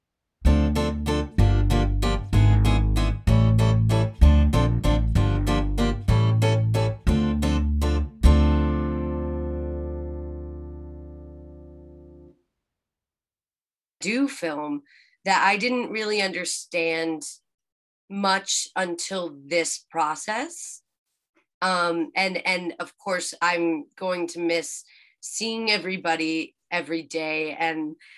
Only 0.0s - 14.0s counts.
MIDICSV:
0, 0, Header, 1, 3, 480
1, 0, Start_track
1, 0, Key_signature, -1, "minor"
1, 0, Tempo, 312989
1, 702, Time_signature, 3, 2, 24, 8
1, 9821, Tempo, 340909
1, 11261, Tempo, 405954
1, 12221, Tempo, 448096
1, 18399, End_track
2, 0, Start_track
2, 0, Title_t, "Steel-string acoustic guitar"
2, 0, Program_c, 0, 25
2, 699, Note_on_c, 0, 50, 67
2, 707, Note_on_c, 0, 53, 67
2, 713, Note_on_c, 0, 60, 61
2, 713, Note_on_c, 0, 62, 67
2, 724, Note_on_c, 0, 69, 72
2, 1008, Note_off_c, 0, 50, 0
2, 1012, Note_off_c, 0, 53, 0
2, 1015, Note_off_c, 0, 60, 0
2, 1015, Note_off_c, 0, 62, 0
2, 1021, Note_off_c, 0, 69, 0
2, 1155, Note_on_c, 0, 50, 75
2, 1160, Note_on_c, 0, 53, 76
2, 1166, Note_on_c, 0, 69, 86
2, 1167, Note_on_c, 0, 60, 80
2, 1169, Note_on_c, 0, 62, 89
2, 1337, Note_off_c, 0, 50, 0
2, 1339, Note_off_c, 0, 53, 0
2, 1342, Note_off_c, 0, 60, 0
2, 1342, Note_off_c, 0, 69, 0
2, 1343, Note_off_c, 0, 62, 0
2, 1625, Note_on_c, 0, 50, 74
2, 1640, Note_on_c, 0, 53, 76
2, 1650, Note_on_c, 0, 60, 81
2, 1651, Note_on_c, 0, 62, 74
2, 1655, Note_on_c, 0, 69, 86
2, 1812, Note_off_c, 0, 50, 0
2, 1819, Note_off_c, 0, 53, 0
2, 1824, Note_off_c, 0, 60, 0
2, 1825, Note_off_c, 0, 62, 0
2, 1827, Note_off_c, 0, 69, 0
2, 2128, Note_on_c, 0, 50, 65
2, 2131, Note_on_c, 0, 53, 61
2, 2139, Note_on_c, 0, 58, 69
2, 2140, Note_on_c, 0, 67, 65
2, 2141, Note_on_c, 0, 62, 67
2, 2443, Note_off_c, 0, 50, 0
2, 2445, Note_off_c, 0, 53, 0
2, 2449, Note_off_c, 0, 58, 0
2, 2449, Note_off_c, 0, 67, 0
2, 2450, Note_off_c, 0, 62, 0
2, 2605, Note_on_c, 0, 50, 84
2, 2618, Note_on_c, 0, 58, 89
2, 2619, Note_on_c, 0, 53, 87
2, 2629, Note_on_c, 0, 62, 81
2, 2630, Note_on_c, 0, 67, 81
2, 2782, Note_off_c, 0, 50, 0
2, 2788, Note_off_c, 0, 58, 0
2, 2789, Note_off_c, 0, 53, 0
2, 2794, Note_off_c, 0, 62, 0
2, 2794, Note_off_c, 0, 67, 0
2, 3100, Note_on_c, 0, 50, 72
2, 3101, Note_on_c, 0, 53, 78
2, 3106, Note_on_c, 0, 67, 86
2, 3108, Note_on_c, 0, 58, 85
2, 3108, Note_on_c, 0, 62, 78
2, 3269, Note_off_c, 0, 50, 0
2, 3269, Note_off_c, 0, 53, 0
2, 3272, Note_off_c, 0, 67, 0
2, 3273, Note_off_c, 0, 58, 0
2, 3273, Note_off_c, 0, 62, 0
2, 3573, Note_on_c, 0, 56, 66
2, 3574, Note_on_c, 0, 50, 66
2, 3587, Note_on_c, 0, 64, 80
2, 3590, Note_on_c, 0, 59, 67
2, 3592, Note_on_c, 0, 68, 76
2, 3885, Note_off_c, 0, 56, 0
2, 3886, Note_off_c, 0, 50, 0
2, 3892, Note_off_c, 0, 64, 0
2, 3894, Note_off_c, 0, 59, 0
2, 3894, Note_off_c, 0, 68, 0
2, 4058, Note_on_c, 0, 50, 82
2, 4058, Note_on_c, 0, 56, 74
2, 4069, Note_on_c, 0, 68, 88
2, 4073, Note_on_c, 0, 59, 84
2, 4073, Note_on_c, 0, 64, 86
2, 4228, Note_off_c, 0, 50, 0
2, 4228, Note_off_c, 0, 56, 0
2, 4233, Note_off_c, 0, 68, 0
2, 4235, Note_off_c, 0, 59, 0
2, 4235, Note_off_c, 0, 64, 0
2, 4537, Note_on_c, 0, 50, 81
2, 4549, Note_on_c, 0, 56, 79
2, 4553, Note_on_c, 0, 64, 88
2, 4554, Note_on_c, 0, 59, 87
2, 4558, Note_on_c, 0, 68, 83
2, 4706, Note_off_c, 0, 50, 0
2, 4712, Note_off_c, 0, 56, 0
2, 4715, Note_off_c, 0, 59, 0
2, 4715, Note_off_c, 0, 64, 0
2, 4717, Note_off_c, 0, 68, 0
2, 5018, Note_on_c, 0, 52, 72
2, 5035, Note_on_c, 0, 61, 76
2, 5038, Note_on_c, 0, 55, 67
2, 5042, Note_on_c, 0, 64, 69
2, 5046, Note_on_c, 0, 69, 70
2, 5327, Note_off_c, 0, 52, 0
2, 5335, Note_off_c, 0, 61, 0
2, 5336, Note_off_c, 0, 55, 0
2, 5338, Note_off_c, 0, 64, 0
2, 5340, Note_off_c, 0, 69, 0
2, 5498, Note_on_c, 0, 52, 78
2, 5504, Note_on_c, 0, 61, 88
2, 5506, Note_on_c, 0, 55, 75
2, 5507, Note_on_c, 0, 64, 82
2, 5513, Note_on_c, 0, 69, 84
2, 5666, Note_off_c, 0, 52, 0
2, 5669, Note_off_c, 0, 61, 0
2, 5670, Note_off_c, 0, 55, 0
2, 5671, Note_off_c, 0, 64, 0
2, 5674, Note_off_c, 0, 69, 0
2, 5970, Note_on_c, 0, 52, 73
2, 5982, Note_on_c, 0, 55, 77
2, 5988, Note_on_c, 0, 64, 77
2, 5991, Note_on_c, 0, 61, 80
2, 6005, Note_on_c, 0, 69, 75
2, 6142, Note_off_c, 0, 52, 0
2, 6148, Note_off_c, 0, 55, 0
2, 6151, Note_off_c, 0, 64, 0
2, 6153, Note_off_c, 0, 61, 0
2, 6159, Note_off_c, 0, 69, 0
2, 6462, Note_on_c, 0, 50, 62
2, 6479, Note_on_c, 0, 62, 70
2, 6483, Note_on_c, 0, 53, 64
2, 6487, Note_on_c, 0, 60, 66
2, 6489, Note_on_c, 0, 69, 70
2, 6767, Note_off_c, 0, 50, 0
2, 6776, Note_off_c, 0, 62, 0
2, 6778, Note_off_c, 0, 53, 0
2, 6780, Note_off_c, 0, 60, 0
2, 6781, Note_off_c, 0, 69, 0
2, 6945, Note_on_c, 0, 50, 76
2, 6953, Note_on_c, 0, 60, 85
2, 6957, Note_on_c, 0, 53, 81
2, 6961, Note_on_c, 0, 62, 85
2, 6975, Note_on_c, 0, 69, 82
2, 7109, Note_off_c, 0, 50, 0
2, 7113, Note_off_c, 0, 60, 0
2, 7115, Note_off_c, 0, 53, 0
2, 7117, Note_off_c, 0, 62, 0
2, 7124, Note_off_c, 0, 69, 0
2, 7416, Note_on_c, 0, 50, 78
2, 7421, Note_on_c, 0, 53, 77
2, 7430, Note_on_c, 0, 60, 86
2, 7432, Note_on_c, 0, 69, 75
2, 7435, Note_on_c, 0, 62, 80
2, 7584, Note_off_c, 0, 50, 0
2, 7586, Note_off_c, 0, 53, 0
2, 7591, Note_off_c, 0, 60, 0
2, 7592, Note_off_c, 0, 69, 0
2, 7593, Note_off_c, 0, 62, 0
2, 7902, Note_on_c, 0, 50, 62
2, 7907, Note_on_c, 0, 58, 61
2, 7914, Note_on_c, 0, 53, 67
2, 7915, Note_on_c, 0, 62, 72
2, 7924, Note_on_c, 0, 67, 74
2, 8206, Note_off_c, 0, 50, 0
2, 8209, Note_off_c, 0, 58, 0
2, 8212, Note_off_c, 0, 53, 0
2, 8213, Note_off_c, 0, 62, 0
2, 8217, Note_off_c, 0, 67, 0
2, 8382, Note_on_c, 0, 50, 76
2, 8389, Note_on_c, 0, 53, 85
2, 8392, Note_on_c, 0, 58, 89
2, 8398, Note_on_c, 0, 62, 93
2, 8406, Note_on_c, 0, 67, 85
2, 8546, Note_off_c, 0, 50, 0
2, 8550, Note_off_c, 0, 53, 0
2, 8551, Note_off_c, 0, 58, 0
2, 8554, Note_off_c, 0, 62, 0
2, 8558, Note_off_c, 0, 67, 0
2, 8858, Note_on_c, 0, 50, 82
2, 8865, Note_on_c, 0, 53, 80
2, 8865, Note_on_c, 0, 58, 86
2, 8875, Note_on_c, 0, 62, 79
2, 8888, Note_on_c, 0, 67, 84
2, 9024, Note_off_c, 0, 50, 0
2, 9027, Note_off_c, 0, 58, 0
2, 9028, Note_off_c, 0, 53, 0
2, 9033, Note_off_c, 0, 62, 0
2, 9039, Note_off_c, 0, 67, 0
2, 9322, Note_on_c, 0, 52, 63
2, 9333, Note_on_c, 0, 61, 70
2, 9335, Note_on_c, 0, 64, 70
2, 9341, Note_on_c, 0, 55, 73
2, 9354, Note_on_c, 0, 69, 73
2, 9638, Note_off_c, 0, 52, 0
2, 9643, Note_off_c, 0, 61, 0
2, 9644, Note_off_c, 0, 64, 0
2, 9647, Note_off_c, 0, 55, 0
2, 9654, Note_off_c, 0, 69, 0
2, 9838, Note_on_c, 0, 52, 85
2, 9841, Note_on_c, 0, 55, 77
2, 9843, Note_on_c, 0, 64, 99
2, 9845, Note_on_c, 0, 61, 90
2, 9852, Note_on_c, 0, 69, 85
2, 9986, Note_off_c, 0, 52, 0
2, 9988, Note_off_c, 0, 55, 0
2, 9988, Note_off_c, 0, 64, 0
2, 9989, Note_off_c, 0, 61, 0
2, 9993, Note_off_c, 0, 69, 0
2, 10293, Note_on_c, 0, 52, 76
2, 10300, Note_on_c, 0, 61, 74
2, 10302, Note_on_c, 0, 55, 84
2, 10310, Note_on_c, 0, 64, 73
2, 10312, Note_on_c, 0, 69, 85
2, 10448, Note_off_c, 0, 52, 0
2, 10452, Note_off_c, 0, 61, 0
2, 10453, Note_off_c, 0, 55, 0
2, 10457, Note_off_c, 0, 64, 0
2, 10457, Note_off_c, 0, 69, 0
2, 10765, Note_on_c, 0, 50, 63
2, 10773, Note_on_c, 0, 53, 69
2, 10781, Note_on_c, 0, 62, 64
2, 10783, Note_on_c, 0, 60, 75
2, 10784, Note_on_c, 0, 69, 80
2, 11079, Note_off_c, 0, 50, 0
2, 11083, Note_off_c, 0, 53, 0
2, 11087, Note_off_c, 0, 62, 0
2, 11088, Note_off_c, 0, 60, 0
2, 11088, Note_off_c, 0, 69, 0
2, 11253, Note_on_c, 0, 50, 81
2, 11259, Note_on_c, 0, 53, 82
2, 11262, Note_on_c, 0, 62, 81
2, 11264, Note_on_c, 0, 60, 88
2, 11266, Note_on_c, 0, 69, 97
2, 11412, Note_off_c, 0, 50, 0
2, 11414, Note_off_c, 0, 53, 0
2, 11416, Note_off_c, 0, 62, 0
2, 11417, Note_off_c, 0, 60, 0
2, 11418, Note_off_c, 0, 69, 0
2, 11720, Note_on_c, 0, 50, 74
2, 11720, Note_on_c, 0, 53, 86
2, 11728, Note_on_c, 0, 62, 77
2, 11730, Note_on_c, 0, 60, 75
2, 11731, Note_on_c, 0, 69, 83
2, 11888, Note_off_c, 0, 50, 0
2, 11888, Note_off_c, 0, 53, 0
2, 11892, Note_off_c, 0, 62, 0
2, 11893, Note_off_c, 0, 60, 0
2, 11894, Note_off_c, 0, 69, 0
2, 12214, Note_on_c, 0, 50, 86
2, 12227, Note_on_c, 0, 53, 80
2, 12234, Note_on_c, 0, 60, 88
2, 12237, Note_on_c, 0, 62, 83
2, 12245, Note_on_c, 0, 69, 85
2, 16544, Note_off_c, 0, 50, 0
2, 16557, Note_off_c, 0, 53, 0
2, 16564, Note_off_c, 0, 60, 0
2, 16567, Note_off_c, 0, 62, 0
2, 16575, Note_off_c, 0, 69, 0
2, 18399, End_track
3, 0, Start_track
3, 0, Title_t, "Upright bass"
3, 0, Program_c, 1, 32
3, 686, Note_on_c, 1, 38, 80
3, 1846, Note_off_c, 1, 38, 0
3, 2121, Note_on_c, 1, 31, 86
3, 3282, Note_off_c, 1, 31, 0
3, 3568, Note_on_c, 1, 32, 87
3, 4725, Note_off_c, 1, 32, 0
3, 5016, Note_on_c, 1, 33, 90
3, 6168, Note_off_c, 1, 33, 0
3, 6461, Note_on_c, 1, 38, 84
3, 6844, Note_off_c, 1, 38, 0
3, 6949, Note_on_c, 1, 34, 80
3, 7352, Note_off_c, 1, 34, 0
3, 7429, Note_on_c, 1, 33, 69
3, 7832, Note_off_c, 1, 33, 0
3, 7903, Note_on_c, 1, 31, 88
3, 9052, Note_off_c, 1, 31, 0
3, 9330, Note_on_c, 1, 33, 88
3, 10475, Note_off_c, 1, 33, 0
3, 10754, Note_on_c, 1, 38, 93
3, 11943, Note_off_c, 1, 38, 0
3, 12221, Note_on_c, 1, 38, 86
3, 16508, Note_off_c, 1, 38, 0
3, 18399, End_track
0, 0, End_of_file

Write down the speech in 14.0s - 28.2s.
do film that I didn't really understand much until this process. Um, and and of course, I'm going to miss seeing everybody every day and